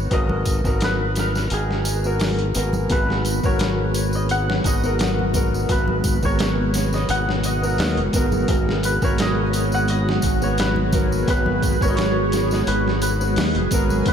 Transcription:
Already playing: felt piano B3 F#4 C#5, santur B4 C#5
0.10 fingered electric bass G#1, felt piano B3 F#4 A#4, santur D#5, kick, closed hi-hat, tambourine
0.29 low conga
0.45 kick, closed hi-hat, tambourine
0.64 fingered electric bass G#1, felt piano B3 F#4 A#4, kick, tambourine
0.81 santur B4, snare, closed hi-hat, tambourine
1.16 santur A#4, snare, closed hi-hat, tambourine
1.35 snare, tambourine
1.50 fingered electric bass G#1, santur G#4, closed hi-hat, tambourine
1.71 snare
1.85 closed hi-hat, tambourine
2.04 felt piano B3 F#4 A#4, tambourine
2.20 snare, open hi-hat, tambourine
2.39 closed hi-hat
2.54 fingered electric bass G#1, felt piano B3 F#4 A#4, closed hi-hat, tambourine
2.73 tambourine, low conga
2.90 fingered electric bass G#1, string machine G#3 B3 F#4, felt piano B3 F#4 B4, synth texture G#4, santur B4, kick, closed hi-hat, tambourine
3.10 snare
3.25 closed hi-hat, tambourine
3.43 fingered electric bass G#1, felt piano B3 F#4 A#4, santur C#5, kick, tambourine
3.59 snare, closed hi-hat, tambourine
3.94 closed hi-hat, tambourine
4.13 santur D#5, tambourine
4.29 santur F#5, closed hi-hat, tambourine
4.50 snare
4.64 fingered electric bass G#1, santur D#5, kick, closed hi-hat, tambourine
4.83 felt piano B3 F#4 A#4, tambourine
4.99 snare, closed hi-hat, tambourine
5.19 low conga
5.34 felt piano B3 F#4 A#4, kick, closed hi-hat, tambourine, low conga
5.54 tambourine
5.69 fingered electric bass G#1, felt piano B3 F#4 B4, santur B4, kick, closed hi-hat, tambourine
5.88 low conga
6.04 kick, closed hi-hat, tambourine
6.23 fingered electric bass G#1, felt piano B3 F#4 A#4, santur C#5, kick, tambourine
6.39 snare, closed hi-hat, tambourine
6.74 snare, closed hi-hat, tambourine
6.93 santur D#5, snare, tambourine
7.09 fingered electric bass G#1, santur F#5, closed hi-hat, tambourine
7.29 snare
7.43 santur D#5, closed hi-hat, tambourine
7.62 felt piano B3 F#4 A#4, tambourine
7.78 fingered electric bass D#2, snare, open hi-hat, tambourine
7.97 fingered electric bass F#1, closed hi-hat
8.13 fingered electric bass G#1, felt piano B3 F#4 A#4, kick, closed hi-hat, tambourine
8.32 tambourine, low conga
8.48 fingered electric bass G#1, felt piano B3 F#4 A#4, kick, closed hi-hat, tambourine
8.69 snare
8.83 santur B4, closed hi-hat, tambourine
9.02 fingered electric bass G#1, felt piano B3 F#4 A#4, santur C#5, kick, tambourine
9.18 santur D#5, snare, closed hi-hat, tambourine
9.53 closed hi-hat, tambourine
9.72 santur F#5, tambourine
9.88 santur D#5, closed hi-hat, tambourine
10.09 snare
10.22 fingered electric bass G#1, kick, closed hi-hat, tambourine
10.41 felt piano B3 F#4 B4, santur C#5, tambourine
10.58 santur B4, snare, closed hi-hat, tambourine
10.76 low conga
10.92 felt piano B3 F#4 A#4, kick, closed hi-hat, tambourine, low conga
11.12 tambourine
11.28 fingered electric bass G#1, felt piano B3 F#4 B4, santur B4, kick, closed hi-hat, tambourine
11.46 low conga
11.62 kick, closed hi-hat, tambourine
11.81 fingered electric bass G#1, felt piano B3 F#4 A#4, santur C#5, kick, tambourine
11.89 santur D#5
11.96 santur C#5, snare, closed hi-hat, tambourine
12.32 snare, closed hi-hat, tambourine
12.51 santur D#5, snare, tambourine
12.67 fingered electric bass G#1, santur B4, closed hi-hat, tambourine
12.88 snare
13.02 santur B4, closed hi-hat, tambourine
13.21 felt piano B3 F#4 B4, tambourine
13.36 fingered electric bass D#2, snare, open hi-hat, tambourine
13.55 fingered electric bass F#1, closed hi-hat
13.71 fingered electric bass G#1, felt piano B3 F#4 A#4, kick, closed hi-hat, tambourine
13.90 tambourine, low conga
14.06 fingered electric bass G#1, felt piano B3 F#4 B4, santur B4, string machine A#5, kick, closed hi-hat, tambourine

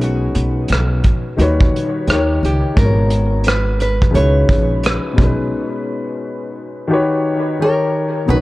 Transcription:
Already playing: upright bass B1, upright piano B2 G#3 C#4 D#4 B4
0.01 nylon-string guitar F#4, closed hi-hat
0.35 upright bass B1, closed hi-hat
0.68 upright bass B1, closed hi-hat
0.73 cross-stick
1.04 kick, closed hi-hat
1.37 upright bass D#2, upright piano D#3 G3 D#4 F#4, closed hi-hat
1.41 upright piano B4 C#5
1.61 kick
1.76 closed hi-hat
2.07 upright bass D#2, upright piano D#3 D#4 G4, cross-stick, closed hi-hat
2.12 upright piano A#4 C#5
2.43 upright bass C#2, nylon-string guitar G4, closed hi-hat
2.74 upright bass G#1, upright piano G#3 F#4, kick, closed hi-hat
2.79 upright piano B3 G#4, nylon-string guitar A#4
2.85 upright piano C#5
3.10 closed hi-hat
3.44 nylon-string guitar B4, closed hi-hat
3.48 cross-stick
3.80 nylon-string guitar B4, closed hi-hat
4.02 kick
4.11 upright bass C#2, upright piano C#3 G#3 D#4 E4
4.15 upright piano F#4 B4, nylon-string guitar C#5, closed hi-hat
4.49 upright bass A#1, kick, closed hi-hat
4.83 cross-stick, closed hi-hat
5.13 upright piano B2 G#3
5.18 upright bass B1, upright piano C#4 D#4, kick, closed hi-hat
5.24 upright piano B4
6.88 upright piano D#3 D#4 F#4 G4
6.92 upright piano B4 C#5
7.59 upright piano D#3 D#4 G4 A#4, nylon-string guitar A#4
7.64 upright piano C#5
8.25 upright bass B1, upright piano B2 B3, pipe organ B3 C#4 D#4
8.30 upright piano D#4 B4, nylon-string guitar B4
8.36 upright piano C#5

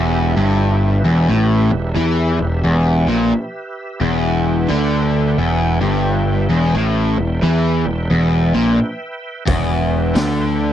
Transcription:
Already playing: picked electric bass E1, overdriven electric guitar E2, tonewheel organ E4 G4 B4 E5
0.37 picked electric bass G1, overdriven electric guitar G2
1.04 picked electric bass E1, overdriven electric guitar E2
1.29 picked electric bass A1, overdriven electric guitar A2, tonewheel organ G4 B4 E5
1.71 picked electric bass E1, overdriven electric guitar E2
1.96 picked electric bass E2, overdriven electric guitar E3
2.39 picked electric bass E1, overdriven electric guitar E2
2.64 picked electric bass E1, overdriven electric guitar E2
3.08 picked electric bass A#1, overdriven electric guitar A#2
4.01 picked electric bass E1, overdriven electric guitar E2, tonewheel organ B4 E5 G5
4.69 picked electric bass D2, overdriven electric guitar D3
5.38 picked electric bass E1, overdriven electric guitar E2
5.81 picked electric bass G1, overdriven electric guitar G2
6.49 picked electric bass E1, overdriven electric guitar E2
6.75 picked electric bass A1, overdriven electric guitar A2, tonewheel organ C5 F5 G#5
6.95 tonewheel organ B4 E5 G5
7.18 picked electric bass E1, overdriven electric guitar E2
7.43 picked electric bass E2, overdriven electric guitar E3
7.86 picked electric bass E1, overdriven electric guitar E2
8.10 picked electric bass E1, overdriven electric guitar E2
8.54 picked electric bass A#1, overdriven electric guitar A#2
9.47 picked electric bass E1, overdriven electric guitar E2, tonewheel organ B4 E5 G5, kick, open hi-hat
10.15 picked electric bass D2, overdriven electric guitar D3, snare, open hi-hat

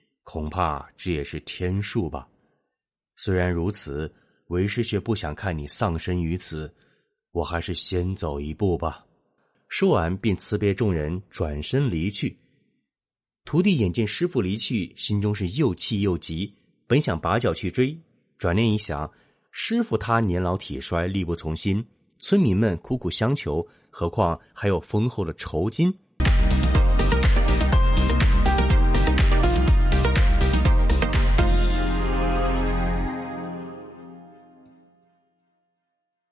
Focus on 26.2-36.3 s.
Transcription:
Already playing: analog synth pad C3 G3 A#3 D#4 D#5, grand piano D#5
26.26 synth pluck G4, kick, clap, closed hi-hat, shaker
26.39 analog synth bass C2, shaker
26.50 analog synth bass C2, open hi-hat, shaker
26.63 analog synth bass C2, closed hi-hat, high conga, low conga, shaker
26.75 synth pluck A#3 D#4 G4 C5, kick, closed hi-hat, shaker
26.99 analog synth bass G1, synth pluck G4, cross-stick, open hi-hat, high conga, shaker
27.12 analog synth bass C2, synth pluck A#4, cross-stick, closed hi-hat, high conga, low conga, shaker
27.24 synth pluck C5, kick, clap, closed hi-hat, shaker
27.36 synth pluck A#3 D#4 G4 D5
27.48 analog synth bass A#1, synth pluck G4, open hi-hat, shaker
27.61 analog synth bass C2, synth pluck D#4, closed hi-hat, shaker
27.72 synth pluck G4, grand piano C5, kick, closed hi-hat, shaker
27.85 shaker
27.97 analog synth bass C2, open hi-hat, shaker
28.09 analog synth bass C2, cross-stick, closed hi-hat, shaker
28.21 synth pluck D#4, kick, clap, closed hi-hat, shaker
28.34 analog synth bass C2, shaker
28.46 analog synth bass C2, grand piano G4, synth pluck G4, open hi-hat, shaker
28.58 analog synth bass C2, synth pluck A#4, closed hi-hat, high conga, low conga, shaker
28.70 synth pluck A#3 D#4 G4 C5, kick, closed hi-hat, shaker
28.94 analog synth bass G1, synth pluck G4, cross-stick, open hi-hat, shaker
29.07 analog synth bass C2, synth pluck D#4, cross-stick, closed hi-hat, shaker
29.19 synth pluck G4, kick, clap, closed hi-hat, shaker
29.32 synth pluck A#3 D#4 G4 D5
29.43 analog synth bass A#1, grand piano F4, open hi-hat, shaker
29.56 analog synth bass C2, closed hi-hat, low conga, shaker
29.68 synth pluck D#4, kick, closed hi-hat, shaker
29.80 shaker
29.92 analog synth bass C2, synth pluck G4, open hi-hat, shaker
30.05 analog synth bass C2, synth pluck A#4, cross-stick, closed hi-hat, shaker
30.16 synth pluck C5, kick, clap, closed hi-hat, shaker
30.29 analog synth bass C2, shaker
30.41 analog synth bass C2, synth pluck G4, open hi-hat, shaker
30.53 analog synth bass C2, synth pluck D#4, closed hi-hat, high conga, low conga, shaker
30.65 synth pluck A#3 D#4 G4 C5, kick, closed hi-hat, shaker
30.89 analog synth bass C2, cross-stick, open hi-hat, high conga, shaker
31.02 analog synth bass G1, synth pluck A#3 D#4 G4 C5, cross-stick, closed hi-hat, high conga, low conga, shaker
31.14 synth pluck A#3 D#4 G4 C5, kick, clap, closed hi-hat, shaker
31.27 shaker
31.38 analog synth bass F1, analog synth pad F3 C4 D#4 G4 G#4, synth pluck G#3 D#4 F4 C5, grand piano F4, kick, crash
31.51 low conga

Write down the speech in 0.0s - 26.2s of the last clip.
恐怕这也是天数吧。虽然如此，为师却不想看你丧生于此，我还是先走一步吧。说完，便辞别众人，转身离去。徒弟眼见师傅离去，心中是又气又急。本想拔脚去追，转念一想，师傅他年老体衰，力不从心，村民们苦苦相求，何况还有丰厚的酬金，